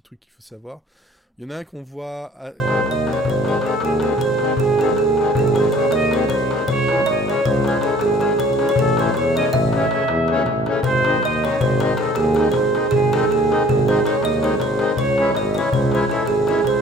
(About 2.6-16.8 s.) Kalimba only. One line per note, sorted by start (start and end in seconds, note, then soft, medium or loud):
2.60 2.89 C5 medium
2.91 3.10 D#5 medium
3.13 3.29 C#5 medium
3.30 3.46 C5 medium
3.48 3.65 C5 medium
3.66 3.83 A4 medium
3.85 3.93 G#4 medium
4.02 4.20 G#4 medium
4.21 4.60 C5 medium
4.60 4.78 G#4 medium
4.81 4.89 A4 medium
4.98 5.36 G#4 medium
5.37 5.41 G#4 medium
5.37 5.45 A4 medium
5.48 5.57 G#4 medium
5.56 5.72 C5 medium
5.72 5.89 C#5 medium
5.92 6.13 D#5 loud
6.13 6.31 C#5 medium
6.30 6.66 C5 loud
6.68 7.08 C#5 loud
7.06 7.28 D#5 medium
7.30 7.45 C#5 medium
7.46 7.65 C5 medium
7.68 7.84 C5 medium
7.83 8.01 A4 medium
8.01 8.20 G#4 loud
8.21 8.39 G#4 medium
8.40 8.52 C#5 loud
8.53 8.65 C#5 medium
8.69 8.79 C#5 loud
8.79 8.99 A4 medium
8.99 9.17 C5 medium
9.17 9.37 C#5 medium
9.37 9.45 D#5 medium
9.53 10.62 E5 loud
10.84 11.24 C5 medium
11.25 11.45 D#5 medium
11.45 11.61 C#5 medium
11.61 11.79 C5 medium
11.80 11.97 C5 medium
11.98 12.16 A4 medium
12.16 12.33 G#4 medium
12.35 12.43 G#4 medium
12.52 12.92 C5 medium
12.91 13.12 G#4 loud
13.13 13.31 A4 medium
13.32 13.68 G#4 medium
13.69 13.88 G#4 medium
13.88 14.05 C5 medium
14.07 14.23 C#5 medium
14.25 14.44 D#5 medium
14.44 14.61 C#5 medium
14.61 14.96 C5 medium
14.98 15.33 C#5 loud
15.37 15.52 D#5 medium
15.54 15.75 C#5 medium
15.54 15.58 D#5 medium
15.73 15.93 C5 medium
15.95 16.02 C5 medium
16.11 16.29 A4 medium
16.27 16.47 G#4 medium
16.48 16.66 G#4 medium
16.67 16.81 C5 medium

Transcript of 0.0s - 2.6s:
trucs qu'il faut savoir. Il y en a un qu'on voit,